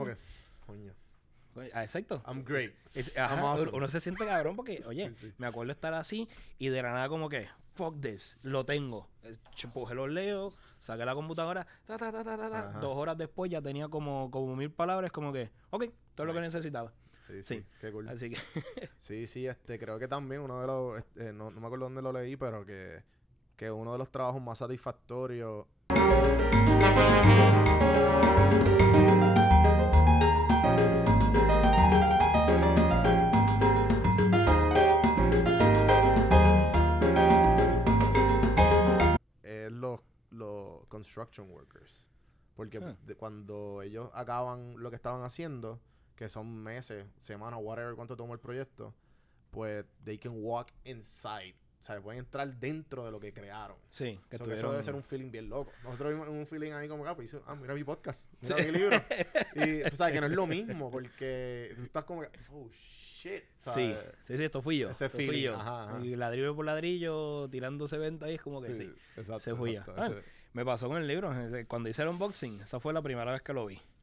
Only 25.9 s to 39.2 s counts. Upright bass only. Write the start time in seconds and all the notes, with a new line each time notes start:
Already playing: D#2
26.10 A#1
26.52 G#1
27.23 G#2
27.66 D#2
28.37 G2
28.65 G2
28.79 G#2
29.50 D#2
29.92 D#2
30.64 A#1
30.92 A#1
31.06 G#1
31.78 D#2
32.20 D#2
32.91 A#1
33.19 A#1
33.33 G#1
34.04 G#2
34.46 D#2
35.18 A#1
35.46 A#1
35.60 G#1
36.31 D#2
36.73 D#2
37.44 A#1
37.73 A#1
37.87 G#1
38.57 D#2
39.00 D#2